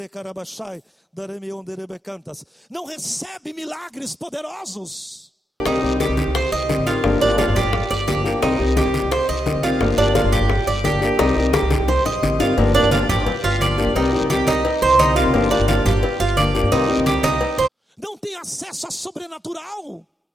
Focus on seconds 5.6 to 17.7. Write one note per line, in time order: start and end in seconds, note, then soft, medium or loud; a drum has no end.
5.65 5.82 C2 medium
5.65 5.82 C3 medium
5.65 5.83 D#3 medium
5.65 5.83 G3 medium
5.65 5.82 C4 medium
5.65 6.00 D#4 medium
5.65 5.81 G4 medium
5.65 high bongo medium
5.65 high conga soft
5.65 long guiro medium
5.83 6.08 C2 medium
5.83 5.98 D#3 medium
5.83 5.99 G3 medium
5.83 6.00 C4 medium
5.83 5.99 G4 medium
5.83 high conga soft
6.00 6.33 D#3 medium
6.00 6.34 G3 medium
6.00 6.34 C4 soft
6.00 6.34 G4 medium
6.00 high bongo medium
6.00 high conga medium
6.00 short guiro medium
6.09 6.25 C2 medium
6.17 high bongo soft
6.17 high conga loud
6.17 short guiro medium
6.26 6.43 C2 medium
6.35 6.52 C5 medium
6.35 muted nylon-string guitar stroke medium
6.35 high bongo medium
6.35 high conga soft
6.35 long guiro medium
6.52 6.77 C2 medium
6.52 6.86 D#5 medium
6.52 high bongo soft
6.52 high conga soft
6.69 6.86 D#3 soft
6.69 6.86 G3 medium
6.69 6.86 C4 medium
6.69 6.85 G4 medium
6.69 high bongo soft
6.69 low bongo medium
6.69 high conga medium
6.69 short guiro medium
6.78 6.95 A1 medium
6.86 7.04 D#3 medium
6.86 7.04 G3 medium
6.86 7.04 C4 medium
6.86 7.20 F4 medium
6.86 7.03 G4 medium
6.86 high bongo soft
6.86 short guiro medium
7.03 7.20 G1 medium
7.03 7.20 D3 medium
7.03 7.21 F3 medium
7.03 7.21 A#3 medium
7.03 7.20 D4 medium
7.03 7.19 G4 medium
7.03 high bongo medium
7.03 long guiro medium
7.21 7.46 G1 loud
7.21 7.37 F3 medium
7.21 7.37 A#3 medium
7.21 7.38 D4 medium
7.21 7.38 G4 medium
7.21 high conga soft
7.38 7.72 F3 medium
7.38 7.72 A#3 medium
7.38 7.72 D4 medium
7.38 7.55 F4 medium
7.38 7.73 G4 medium
7.38 high bongo medium
7.38 high conga medium
7.38 short guiro medium
7.48 7.64 G1 medium
7.55 7.89 G4 medium
7.55 high bongo soft
7.55 low conga medium
7.55 short guiro medium
7.65 7.81 G1 medium
7.73 muted nylon-string guitar stroke medium
7.73 high bongo medium
7.73 high conga soft
7.73 low conga medium
7.73 long guiro medium
7.90 8.15 G1 medium
7.90 8.07 D5 medium
7.90 high bongo soft
7.90 high conga soft
8.07 8.24 F3 medium
8.07 8.24 A#3 soft
8.07 8.24 D4 medium
8.07 8.41 G4 medium
8.07 8.23 G4 medium
8.07 high bongo soft
8.07 low bongo medium
8.07 high conga medium
8.07 short guiro medium
8.17 8.33 G1 medium
8.24 8.42 F3 medium
8.24 8.42 A#3 medium
8.24 8.42 D4 medium
8.24 8.41 G4 medium
8.24 high bongo soft
8.24 high conga soft
8.24 short guiro medium
8.41 8.59 C2 medium
8.41 8.59 C3 medium
8.41 8.59 D#3 medium
8.41 8.59 G3 medium
8.41 8.58 C4 medium
8.41 8.76 D#4 medium
8.41 8.58 G4 medium
8.41 high bongo medium
8.41 high conga soft
8.41 long guiro medium
8.59 8.84 C2 medium
8.59 8.75 D#3 medium
8.59 8.76 G3 medium
8.59 8.76 C4 medium
8.59 8.76 G4 medium
8.59 high conga soft
8.76 9.10 D#3 medium
8.76 9.10 G3 medium
8.76 9.11 C4 medium
8.76 9.10 G4 medium
8.76 9.11 G4 medium
8.76 high bongo medium
8.76 high conga loud
8.76 short guiro medium
8.86 9.02 C2 medium
8.94 high bongo soft
8.94 high conga medium
8.94 short guiro medium
9.03 9.19 C2 medium
9.11 9.28 C5 medium
9.11 muted nylon-string guitar stroke medium
9.11 high bongo medium
9.11 high conga soft
9.11 long guiro medium
9.29 9.53 C2 medium
9.29 9.62 D#5 medium
9.29 high bongo soft
9.29 high conga soft
9.46 9.62 D#3 medium
9.46 9.63 G3 medium
9.46 9.63 C4 medium
9.46 9.62 G4 medium
9.46 high bongo soft
9.46 low bongo medium
9.46 high conga medium
9.46 short guiro medium
9.55 9.71 C2 medium
9.63 9.80 D#3 medium
9.63 9.81 G3 medium
9.63 9.80 C4 medium
9.63 9.97 F4 medium
9.63 9.80 G4 medium
9.63 high bongo soft
9.63 high conga medium
9.63 short guiro medium
9.80 9.97 G1 medium
9.80 9.97 D3 medium
9.80 9.97 F3 medium
9.80 9.98 A#3 medium
9.80 9.97 D4 medium
9.80 9.96 G4 medium
9.80 high bongo medium
9.80 long guiro medium
9.97 10.23 G1 medium
9.97 10.14 F3 medium
9.97 10.15 A#3 medium
9.97 10.15 D4 medium
9.97 10.14 G4 medium
9.97 high conga soft
10.15 10.49 F3 medium
10.15 10.49 A#3 medium
10.15 10.50 D4 medium
10.15 10.32 F4 medium
10.15 10.50 G4 medium
10.15 high bongo medium
10.15 high conga loud
10.15 short guiro medium
10.24 10.41 G1 loud
10.32 10.66 G4 medium
10.32 high bongo soft
10.32 low conga medium
10.32 short guiro medium
10.41 10.58 G1 medium
10.50 muted nylon-string guitar stroke medium
10.50 high bongo medium
10.50 high conga soft
10.50 low conga medium
10.50 long guiro medium
10.67 10.92 G1 medium
10.67 10.84 D5 medium
10.67 high bongo soft
10.67 high conga soft
10.84 11.01 F3 soft
10.84 11.01 A#3 soft
10.84 11.01 D4 medium
10.84 11.18 G4 medium
10.84 11.00 G4 medium
10.84 high bongo soft
10.84 low bongo medium
10.84 high conga medium
10.84 short guiro medium
10.93 11.10 G1 medium
11.01 11.19 F3 soft
11.01 11.19 A#3 medium
11.01 11.19 D4 medium
11.01 11.18 G4 medium
11.01 high bongo soft
11.01 short guiro medium
11.19 11.36 C2 loud
11.19 11.36 C3 medium
11.19 11.36 D#3 medium
11.19 11.36 G3 medium
11.19 11.36 C4 medium
11.19 11.53 D#4 medium
11.19 11.35 G4 medium
11.19 high bongo loud
11.19 high conga soft
11.19 long guiro medium
11.36 11.61 C2 medium
11.36 11.52 D#3 medium
11.36 11.53 G3 medium
11.36 11.53 C4 medium
11.36 11.53 G4 medium
11.36 high conga soft
11.53 11.87 D#3 soft
11.53 11.88 G3 soft
11.53 11.88 C4 medium
11.53 11.87 G4 medium
11.53 11.88 G4 medium
11.53 high bongo loud
11.53 high conga loud
11.53 short guiro medium
11.62 11.79 C2 medium
11.71 high bongo medium
11.71 high conga loud
11.71 short guiro medium
11.80 11.96 C2 medium
11.88 12.05 C5 medium
11.88 muted nylon-string guitar stroke medium
11.88 low bongo loud
11.88 high conga soft
11.88 long guiro medium
12.05 12.21 A#1 medium
12.05 12.39 D#5 medium
12.05 low bongo medium
12.05 high conga soft
12.22 12.39 A1 medium
12.22 12.39 D#3 soft
12.22 12.40 G3 medium
12.22 12.39 C4 medium
12.22 12.38 G4 medium
12.22 low bongo medium
12.22 high conga medium
12.22 short guiro medium
12.39 12.56 G1 medium
12.39 12.57 D#3 medium
12.39 12.57 G3 medium
12.39 12.57 C4 medium
12.39 12.57 F4 medium
12.39 12.56 G4 medium
12.39 low bongo medium
12.39 short guiro medium
12.57 12.82 G1 medium
12.57 12.74 D3 medium
12.57 12.74 F3 medium
12.57 12.74 A#3 medium
12.57 12.74 D4 medium
12.57 12.73 G4 medium
12.57 cowbell loud
12.57 long guiro medium
12.74 12.90 F3 medium
12.74 12.91 A#3 medium
12.74 12.91 D4 medium
12.74 12.92 D4 medium
12.74 12.91 G4 medium
12.74 high conga soft
12.83 13.08 G1 medium
12.91 13.25 F3 medium
12.91 13.26 A#3 medium
12.91 13.26 D4 medium
12.91 13.09 F4 medium
12.91 13.26 G4 medium
12.91 cowbell medium
12.91 high conga loud
12.91 short guiro medium
13.09 13.26 G1 medium
13.09 13.43 G4 medium
13.09 low conga medium
13.09 short guiro medium
13.26 muted nylon-string guitar stroke medium
13.26 cowbell loud
13.26 high conga soft
13.26 low conga medium
13.26 long guiro medium
13.44 13.85 G1 loud
13.44 13.61 F4 medium
13.44 high conga soft
13.61 13.78 F3 medium
13.61 13.78 A#3 soft
13.61 13.78 D4 soft
13.61 13.77 G4 medium
13.61 13.95 D5 medium
13.61 cowbell medium
13.61 high conga medium
13.61 short guiro medium
13.78 13.95 F3 medium
13.78 13.96 A#3 medium
13.78 13.95 D4 medium
13.78 13.95 G4 medium
13.78 high conga soft
13.78 short guiro medium
13.87 13.95 G2 loud
13.95 14.20 C2 medium
13.95 14.12 C3 medium
13.95 14.12 D#3 medium
13.95 14.13 G3 medium
13.95 14.12 C4 medium
13.95 14.29 D#4 medium
13.95 14.12 G4 medium
13.95 cowbell loud
13.95 high conga soft
13.95 long guiro medium
14.12 14.29 D#3 medium
14.12 14.29 G3 medium
14.12 14.30 C4 medium
14.12 14.29 G4 medium
14.12 high conga soft
14.22 14.46 C2 medium
14.30 14.64 D#3 medium
14.30 14.64 G3 medium
14.30 14.64 C4 medium
14.30 14.47 G4 medium
14.30 14.64 G4 medium
14.30 cowbell medium
14.30 high conga loud
14.30 short guiro medium
14.47 14.64 C2 medium
14.47 14.81 D#4 medium
14.47 cowbell medium
14.47 high conga loud
14.47 short guiro medium
14.64 muted nylon-string guitar stroke medium
14.64 cowbell loud
14.64 high conga soft
14.64 long guiro medium
14.82 15.23 C2 loud
14.82 14.99 C5 medium
14.82 high conga soft
14.99 15.16 D#3 soft
14.99 15.16 G3 medium
14.99 15.15 C4 medium
14.99 15.16 D#4 medium
14.99 15.14 G4 medium
14.99 cowbell medium
14.99 high conga medium
14.99 short guiro medium
15.16 15.33 D#3 medium
15.16 15.33 G3 medium
15.16 15.33 C4 medium
15.16 15.50 F4 medium
15.16 15.33 G4 medium
15.16 short guiro medium
15.25 15.33 C3 loud
15.33 15.58 G1 loud
15.33 15.50 D3 medium
15.33 15.50 F3 medium
15.33 15.51 A#3 medium
15.33 15.50 D4 medium
15.33 15.49 G4 medium
15.33 cowbell loud
15.33 long guiro medium
15.51 15.67 F3 medium
15.51 15.68 A#3 medium
15.51 15.68 D4 medium
15.51 15.67 G4 medium
15.51 high conga soft
15.59 15.84 G1 medium
15.68 16.02 F3 medium
15.68 16.02 A#3 medium
15.68 16.03 D4 medium
15.68 15.85 F4 medium
15.68 16.03 G4 medium
15.68 cowbell medium
15.68 high conga loud
15.68 short guiro medium
15.85 16.02 G1 loud
15.85 16.19 G4 medium
15.85 low conga medium
15.85 short guiro medium
16.03 muted nylon-string guitar stroke medium
16.03 cowbell loud
16.03 high conga soft
16.03 long guiro medium
16.20 16.61 G1 loud
16.20 16.37 F4 medium
16.20 high conga soft
16.37 16.54 F3 medium
16.37 16.54 A#3 medium
16.37 16.54 D4 medium
16.37 16.53 G4 medium
16.37 16.71 D5 medium
16.37 cowbell medium
16.37 high conga medium
16.37 short guiro medium
16.55 16.72 F3 medium
16.55 16.72 A#3 medium
16.55 16.71 D4 medium
16.55 16.71 G4 medium
16.55 short guiro medium
16.63 16.71 G2 medium
16.71 16.96 C2 medium
16.71 16.88 C3 medium
16.71 16.88 D#3 medium
16.71 16.89 G3 medium
16.71 16.88 C4 medium
16.71 17.05 D#4 medium
16.71 16.87 G4 medium
16.71 cowbell loud
16.71 high conga soft
16.71 long guiro medium
16.89 17.05 D#3 medium
16.89 17.06 G3 medium
16.89 17.06 C4 medium
16.89 17.05 G4 medium
16.89 high conga soft
16.98 17.22 C2 medium
17.06 17.40 D#3 medium
17.06 17.40 G3 medium
17.06 17.40 C4 medium
17.06 17.23 G4 medium
17.06 17.40 G4 medium
17.06 cowbell medium
17.06 high conga loud
17.06 short guiro medium
17.23 17.40 C2 loud
17.23 17.57 D#4 medium
17.23 cowbell medium
17.23 high conga loud
17.23 short guiro medium
17.41 muted nylon-string guitar stroke medium
17.41 cowbell loud
17.41 high conga soft
17.41 long guiro medium
17.58 17.69 C2 medium
17.58 17.69 C5 medium
17.58 high conga soft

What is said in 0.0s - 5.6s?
Não recebe milagres poderosos,